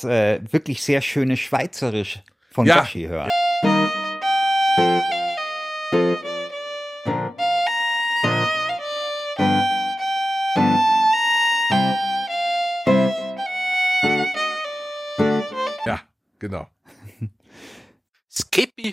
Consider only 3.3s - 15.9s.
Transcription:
Already playing: violin F5
3.63 nylon-string guitar D#3 G3 A#3 D#4 A#4, violin D#5
4.23 violin G5
4.77 nylon-string guitar F3 C4 F4 A4
5.12 violin F5
5.37 violin D#5
5.92 nylon-string guitar F3 C4 F4 A4
6.25 violin D5
6.53 violin D5
7.05 nylon-string guitar A#2 D3 F3 A#3 D4 A#4
7.39 violin F5
7.67 violin A#5
8.23 nylon-string guitar A#2 D3 F3 A#3 D4 A#4, violin D#5
8.69 violin F5
8.81 violin D5
9.38 nylon-string guitar G2 D3 F3 B3 D4 B4, violin G5
9.99 violin G5
10.55 nylon-string guitar G2 D3 F3 B3 D4 B4, violin A5
11.13 violin A#5
11.70 nylon-string guitar C3 G3 C4 E4 C5, violin G5
12.29 violin F5
12.86 nylon-string guitar C3 G3 C4 E4 C5, violin E5
13.38 violin G5
13.46 violin F#5
14.03 nylon-string guitar D3 A3 D4 F#4 A4
14.37 violin D#5
14.64 violin D5
15.18 nylon-string guitar D3 A3 D4 F#4 A4
15.54 violin C5
15.67 violin D5
15.81 violin A5

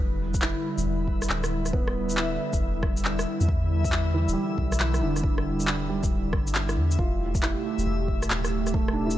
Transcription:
Already playing: felt piano B3
0.00 808-style bass E1, analog synth pad D3 G3 E4, synth texture E5
0.34 kick, shaker
0.42 felt piano E4, clap
0.78 808-style bass D1, shaker
0.86 808-style bass E1
1.08 kick
1.22 cross-stick, shaker
1.29 808-style bass D1, clap
1.44 cross-stick, shaker
1.66 cross-stick, shaker
1.73 felt piano B3, kick
1.88 cross-stick
2.09 shaker
2.17 clap
2.53 808-style bass D1, kick, shaker
2.61 808-style bass E1
2.83 kick, cross-stick
2.97 shaker
3.05 clap
3.19 cross-stick, shaker
3.41 808-style bass E2, shaker
3.49 kick
3.84 kick, shaker
3.92 clap
4.14 felt piano E3
4.28 808-style bass D1, shaker
4.33 felt piano G3
4.58 808-style bass B1, kick
4.72 cross-stick, shaker
4.80 clap
4.94 cross-stick, shaker
5.02 808-style bass E1, felt piano D3
5.16 cross-stick, shaker
5.24 kick
5.38 cross-stick
5.60 shaker
5.67 clap
5.89 felt piano G3
6.03 808-style bass D1, kick, shaker
6.33 808-style bass G1, kick, cross-stick
6.47 shaker
6.55 clap
6.69 cross-stick, shaker
6.77 808-style bass E2
6.91 shaker
6.99 808-style bass E1, analog synth pad B2 A3 G4, felt piano F4, kick
7.35 kick, shaker
7.43 felt piano E4, clap
7.78 808-style bass D1, shaker
7.86 808-style bass E1
8.08 kick
8.22 cross-stick, shaker
8.30 808-style bass D1, clap
8.45 cross-stick, shaker
8.67 cross-stick, shaker
8.74 felt piano A3, kick
8.88 cross-stick
8.93 felt piano D4
9.06 felt piano E4
9.10 shaker

